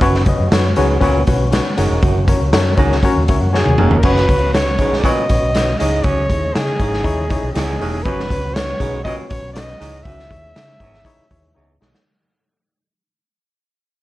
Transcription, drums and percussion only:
0.01 kick, closed hi-hat
0.15 snare
0.26 kick, closed hi-hat
0.52 snare, closed hi-hat
0.76 closed hi-hat
1.01 kick, closed hi-hat
1.27 kick, closed hi-hat
1.52 snare, closed hi-hat
1.78 closed hi-hat
2.02 kick, closed hi-hat
2.28 kick, closed hi-hat
2.53 snare, closed hi-hat
2.77 kick, closed hi-hat
2.92 snare
3.03 kick, closed hi-hat
3.28 kick, closed hi-hat
3.54 snare
3.66 high tom
3.78 mid tom
3.91 floor tom
4.03 kick, crash
4.16 snare
4.29 kick, closed hi-hat
4.55 snare, closed hi-hat
4.78 kick, closed hi-hat
4.93 snare
5.04 kick, closed hi-hat
5.29 kick, closed hi-hat
5.55 snare, closed hi-hat
5.80 closed hi-hat
6.04 kick, closed hi-hat
6.30 kick, closed hi-hat
6.55 snare, closed hi-hat
6.80 kick, closed hi-hat
6.94 snare
7.04 kick, closed hi-hat
7.30 kick, closed hi-hat
7.55 snare, closed hi-hat
7.81 open hi-hat
8.05 kick, closed hi-hat
8.20 snare
8.30 kick, closed hi-hat
8.56 snare, closed hi-hat
8.80 kick, closed hi-hat
9.05 kick, closed hi-hat
9.30 kick, closed hi-hat
9.56 snare, closed hi-hat
9.81 closed hi-hat
10.05 kick, closed hi-hat
10.19 snare
10.31 kick, closed hi-hat
10.56 snare, closed hi-hat
10.80 kick, closed hi-hat
10.94 snare
11.05 kick, closed hi-hat
11.31 kick, closed hi-hat
11.82 snare
11.95 snare

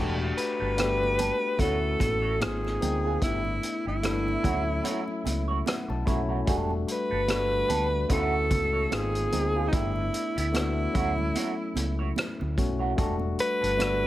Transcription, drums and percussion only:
0.38 closed hi-hat
0.78 cross-stick, closed hi-hat, muted conga, high conga
1.03 muted conga
1.19 closed hi-hat, high conga, low conga
1.59 kick, closed hi-hat, muted conga, high conga
2.00 kick, closed hi-hat, high conga
2.41 cross-stick, closed hi-hat, high conga
2.65 cross-stick, muted conga
2.82 closed hi-hat, high conga, low conga
3.22 kick, closed hi-hat, muted conga
3.45 muted conga
3.63 closed hi-hat
4.03 cross-stick, closed hi-hat, muted conga, high conga
4.28 muted conga
4.44 kick, closed hi-hat, high conga, low conga
4.84 closed hi-hat, high conga
5.08 muted conga
5.26 closed hi-hat, high conga
5.66 cross-stick, closed hi-hat, high conga
5.90 muted conga
6.07 kick, closed hi-hat, high conga, low conga
6.47 kick, closed hi-hat, muted conga
6.70 muted conga
6.88 closed hi-hat
7.28 cross-stick, closed hi-hat, muted conga, high conga
7.70 closed hi-hat, high conga, low conga
8.10 kick, closed hi-hat, high conga
8.51 kick, closed hi-hat, high conga
8.92 cross-stick, closed hi-hat, muted conga, high conga
9.15 closed hi-hat
9.32 closed hi-hat, high conga, low conga
9.73 kick, closed hi-hat, muted conga
9.96 muted conga
10.14 closed hi-hat
10.38 closed hi-hat
10.54 cross-stick, closed hi-hat, muted conga, high conga
10.95 kick, closed hi-hat, high conga, low conga
11.18 low conga
11.35 closed hi-hat, muted conga, high conga
11.76 closed hi-hat, high conga
12.16 cross-stick, closed hi-hat, muted conga, high conga
12.41 muted conga
12.58 kick, closed hi-hat, high conga, low conga
12.98 kick, closed hi-hat, muted conga
13.20 muted conga
13.39 closed hi-hat
13.64 closed hi-hat
13.79 cross-stick, closed hi-hat, muted conga, high conga
14.04 muted conga

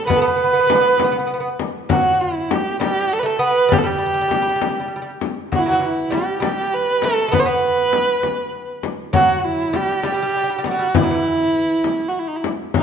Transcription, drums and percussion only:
0.10 frame drum
0.70 frame drum
1.00 frame drum
1.59 frame drum
1.90 frame drum
2.51 frame drum
2.81 frame drum
3.72 frame drum
4.31 frame drum
4.61 frame drum
5.21 frame drum
5.52 frame drum
6.12 frame drum
6.42 frame drum
7.02 frame drum
7.33 frame drum
7.93 frame drum
8.23 frame drum
8.83 frame drum
9.14 frame drum
9.74 frame drum
10.03 frame drum
10.64 frame drum
10.95 frame drum
11.84 frame drum
12.44 frame drum
12.74 frame drum

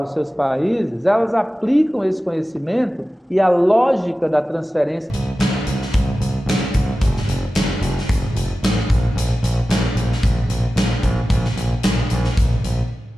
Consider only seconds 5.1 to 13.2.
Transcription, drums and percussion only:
5.13 closed hi-hat
5.40 snare, closed hi-hat
5.67 closed hi-hat
5.82 snare
5.93 kick, closed hi-hat
6.21 closed hi-hat
6.49 snare, closed hi-hat
6.74 kick, closed hi-hat
7.01 kick, closed hi-hat
7.16 snare
7.29 closed hi-hat
7.55 snare, closed hi-hat
7.82 closed hi-hat
7.98 snare
8.09 kick, closed hi-hat
8.36 closed hi-hat
8.64 snare, closed hi-hat
8.90 kick, closed hi-hat
9.18 closed hi-hat
9.44 closed hi-hat
9.70 snare, closed hi-hat
9.97 closed hi-hat
10.12 snare
10.23 kick, closed hi-hat
10.50 closed hi-hat
10.77 snare, closed hi-hat
11.03 kick, closed hi-hat
11.30 kick, closed hi-hat
11.45 snare
11.57 closed hi-hat
11.83 snare, closed hi-hat
12.10 closed hi-hat
12.24 snare
12.37 kick, closed hi-hat
12.64 closed hi-hat

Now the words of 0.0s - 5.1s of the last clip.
os seus países, elas aplicam esse conhecimento e a lógica da transferência